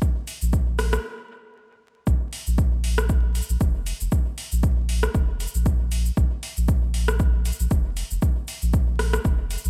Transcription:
0.02 kick, shaker
0.27 open hi-hat, shaker
0.42 sub bass A#1, shaker
0.53 kick, shaker
0.79 cross-stick, open hi-hat, shaker
0.93 cross-stick, shaker
2.07 sub bass A#1, kick, shaker
2.33 open hi-hat
2.47 sub bass A#1, shaker
2.58 kick, shaker
2.84 open hi-hat
2.98 cross-stick, shaker
3.09 kick, shaker
3.35 open hi-hat, shaker
3.42 shaker
3.49 sub bass A#1, shaker
3.61 sub bass F1, kick, shaker
3.86 open hi-hat, shaker
4.01 sub bass F1, shaker
4.12 kick, shaker
4.38 open hi-hat
4.52 sub bass A#1, shaker
4.63 kick, shaker
4.89 open hi-hat
5.03 cross-stick, shaker
5.15 sub bass F1, kick, shaker
5.40 open hi-hat, shaker
5.47 shaker
5.54 sub bass A#1, shaker
5.66 kick, shaker
5.92 open hi-hat, shaker
6.06 shaker
6.17 sub bass A#1, kick, shaker
6.43 open hi-hat
6.57 sub bass A#1, shaker
6.68 kick, shaker
6.94 open hi-hat
7.08 cross-stick, shaker
7.20 kick, shaker
7.45 open hi-hat, shaker
7.52 shaker
7.60 sub bass A#1, shaker
7.71 sub bass F1, kick, shaker
7.97 open hi-hat, shaker
8.11 sub bass F1, shaker
8.22 kick, shaker
8.48 open hi-hat, shaker
8.62 sub bass A#1, shaker
8.74 kick, shaker
8.99 cross-stick, open hi-hat
9.13 cross-stick, shaker
9.25 sub bass F1, kick, shaker
9.51 open hi-hat, shaker
9.58 shaker
9.65 sub bass A#1, shaker

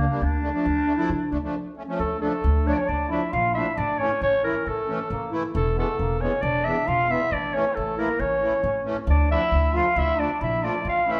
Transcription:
Already playing: clarinet A#3
0.10 accordion G3 A#3 D4
0.22 upright bass D2, clarinet D4
0.43 accordion A3 D4
0.54 accordion F3 A3 D4
0.66 upright bass D2
0.86 accordion A3 D4
0.97 accordion F3 A3 E4
1.10 upright bass D3
1.31 upright bass D2, accordion A3 D4
1.43 accordion F3 A3 D4
1.77 accordion A3 C#4
1.88 accordion F3 A3 C#4
1.98 upright bass D2, trombone A3, clarinet A4
2.19 accordion F3 A3 D4, trombone A3, clarinet A4
2.44 upright bass D2
2.66 accordion F3 A3 D4, clarinet C#5
2.73 clarinet D5
2.77 trombone C#4, clarinet C#5
2.86 upright bass D2, trombone D4, clarinet D5
3.09 accordion F3 A3 D4, trombone E4, clarinet E5
3.31 upright bass A#1, trombone F4, clarinet F5
3.54 accordion F3 A3 D4, trombone E4, clarinet E5
3.76 upright bass A1, trombone D4, clarinet D5
3.99 accordion E3 A3 C#4, trombone C#4, clarinet C#5
4.21 upright bass A1, trombone C#4, clarinet C#5
4.43 accordion E3 A3 E4, clarinet A#4
4.66 upright bass A1, trombone A3, clarinet A4
4.88 accordion E3 A3 C#4
5.10 upright bass A1, trombone A#3
5.31 accordion E3 A3 E4
5.54 upright bass E1, trombone A3, clarinet A4
5.76 accordion E3 G#3 B3, trombone A3, clarinet A4
5.99 upright bass E1, trombone A#3
6.21 accordion E3 G#3 B3, trombone C#4, clarinet C#5
6.42 upright bass E1, trombone D4, clarinet D5
6.65 accordion E3 G#3 B3, clarinet E5
6.87 upright bass E1, trombone F4, clarinet F5
7.09 accordion E3 G#3 B3, trombone E4, clarinet E5
7.31 upright bass A1, trombone D4, clarinet D5
7.54 accordion E3 A3 C#4, trombone C#4, clarinet C#5
7.75 upright bass A1, trombone A3, clarinet A4
7.98 accordion E3 A3 E4, trombone A#3, clarinet A#4
8.19 upright bass A1, trombone C#4, clarinet C#5
8.42 accordion E3 A3 E4
8.63 upright bass A1, trombone C#4
8.84 accordion E3 A3 C#4
9.07 upright bass D2, trombone D4, clarinet D5
9.29 accordion F3 A3 D4, trombone E4, clarinet E5
9.52 upright bass D2
9.74 accordion F3 A3 F4, trombone F4, clarinet F5
9.96 upright bass D2, trombone E4, clarinet E5
10.18 accordion F3 A3 D4, trombone D4, clarinet D5
10.41 upright bass A#1, trombone E4, clarinet E5
10.63 accordion F3 A3 F4, trombone D4, clarinet D5
10.84 upright bass A1, trombone F4
10.89 clarinet F5
11.06 accordion E3 A3 C#4, trombone E4
11.11 clarinet E5

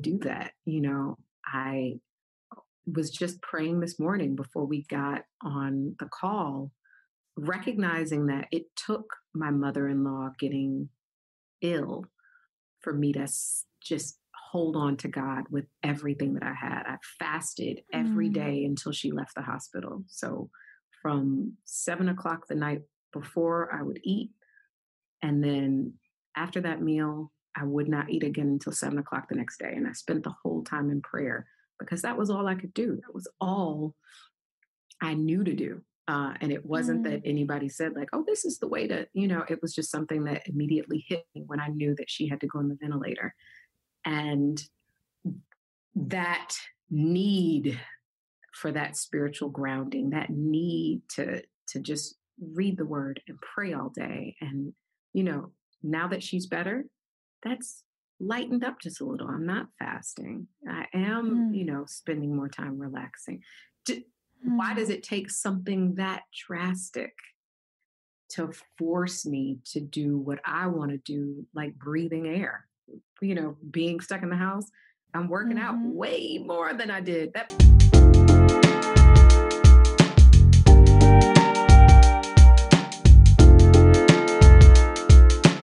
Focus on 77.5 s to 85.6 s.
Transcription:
Already playing: upright piano G3 A#3 D4 G4
77.60 fingered electric bass G1, kick, closed hi-hat
77.80 closed hi-hat
77.92 fingered electric bass F1, horn section F3 D#4 A4, upright piano A3 C4 D#4 F4, kick, closed hi-hat
78.14 closed hi-hat
78.28 upright piano A3 C4 D#4 F4, closed hi-hat
78.49 closed hi-hat
78.63 snare, closed hi-hat
78.82 closed hi-hat
78.96 fingered electric bass F1, kick, closed hi-hat
79.16 kick, closed hi-hat
79.30 closed hi-hat
79.51 closed hi-hat
79.64 kick, closed hi-hat
79.85 closed hi-hat
79.98 snare, closed hi-hat
80.18 kick, closed hi-hat
80.33 fingered electric bass F1, closed hi-hat
80.53 closed hi-hat
80.66 fingered electric bass G1, upright piano G3 A#3 D4 G4, horn section G3 D4 A#4, kick, closed hi-hat
80.87 closed hi-hat
81.00 upright piano G3 A#3 D4 G4, flute G5, closed hi-hat
81.21 closed hi-hat
81.35 flute A#5, snare, closed hi-hat
81.55 flute A#5, closed hi-hat
81.68 fingered electric bass G1, flute G5, kick, closed hi-hat
81.88 kick, closed hi-hat
82.03 closed hi-hat
82.23 closed hi-hat
82.37 kick, closed hi-hat
82.58 closed hi-hat
82.71 snare, closed hi-hat
82.92 closed hi-hat
83.05 fingered electric bass G1, kick, closed hi-hat
83.26 closed hi-hat
83.38 fingered electric bass F1, horn section F3 D#4 A4, upright piano A3 C4 D#4 F4, kick, closed hi-hat
83.59 closed hi-hat
83.73 upright piano A3 C4 D#4 F4, closed hi-hat
83.94 closed hi-hat
84.08 snare, closed hi-hat
84.28 closed hi-hat
84.41 fingered electric bass F1, kick, closed hi-hat
84.61 kick, closed hi-hat
84.75 closed hi-hat
84.96 closed hi-hat
85.09 kick, closed hi-hat
85.30 closed hi-hat
85.44 snare, closed hi-hat

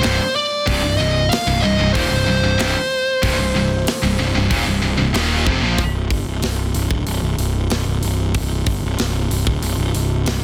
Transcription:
Already playing: lead electric guitar C5
0.03 picked electric bass C1, distorted electric guitar C2 G2, snare, open hi-hat
0.35 lead electric guitar D5
0.67 picked electric bass C1, distorted electric guitar C2 G2, kick, open hi-hat
0.84 picked electric bass C1, distorted electric guitar C2 G2
0.97 picked electric bass C1, distorted electric guitar C2 G2, lead electric guitar D#5
1.29 lead electric guitar F5, snare, open hi-hat
1.47 picked electric bass C1, distorted electric guitar C2 G2
1.61 picked electric bass C1, distorted electric guitar C2 G2, lead electric guitar D#5
1.79 picked electric bass C1, distorted electric guitar C2 G2
1.93 picked electric bass D#1, distorted electric guitar D#2 A#2, lead electric guitar C5, kick, open hi-hat
2.10 picked electric bass C1, distorted electric guitar C2 G2
2.27 picked electric bass C1, distorted electric guitar C2 G2
2.43 picked electric bass C1, distorted electric guitar C2 G2
2.58 picked electric bass C1, distorted electric guitar C2 G2, snare, open hi-hat
3.22 picked electric bass C1, distorted electric guitar C2 G2, kick, open hi-hat
3.38 picked electric bass C1, distorted electric guitar C2 G2
3.54 picked electric bass C1, distorted electric guitar C2 G2
3.87 snare, open hi-hat
4.02 picked electric bass C1, distorted electric guitar C2 G2
4.18 picked electric bass C1, distorted electric guitar C2 G2
4.34 picked electric bass C1, distorted electric guitar C2 G2
4.50 picked electric bass D#1, distorted electric guitar D#2 A#2, kick, open hi-hat
4.66 picked electric bass C1, distorted electric guitar C2 G2
4.82 picked electric bass C1, distorted electric guitar C2 G2
4.98 picked electric bass C1, distorted electric guitar C2 G2
5.13 picked electric bass D#1, distorted electric guitar D#2 A#2 D#3, snare, open hi-hat
5.45 picked electric bass F1, distorted electric guitar F2 C3, kick
5.61 picked electric bass A#1, distorted electric guitar A#2 F3
5.78 picked electric bass C1, kick, open hi-hat
6.10 picked electric bass G1, kick, open hi-hat
6.26 picked electric bass C1
6.42 picked electric bass C1, snare, open hi-hat
6.74 picked electric bass C1, open hi-hat
6.91 picked electric bass D1, kick
7.07 picked electric bass C1, open hi-hat
7.22 picked electric bass C1
7.37 picked electric bass C1, open hi-hat
7.70 picked electric bass C1, snare, open hi-hat
7.86 picked electric bass C1
8.03 picked electric bass C1, open hi-hat
8.35 picked electric bass C1, kick, open hi-hat
8.66 picked electric bass G1, kick, open hi-hat
8.84 picked electric bass C1
8.99 picked electric bass C1, snare, open hi-hat
9.31 picked electric bass C1, open hi-hat
9.47 picked electric bass D1, kick
9.62 picked electric bass C1, open hi-hat
9.78 picked electric bass C1
9.94 picked electric bass C1, open hi-hat
10.26 picked electric bass C1, snare, open hi-hat

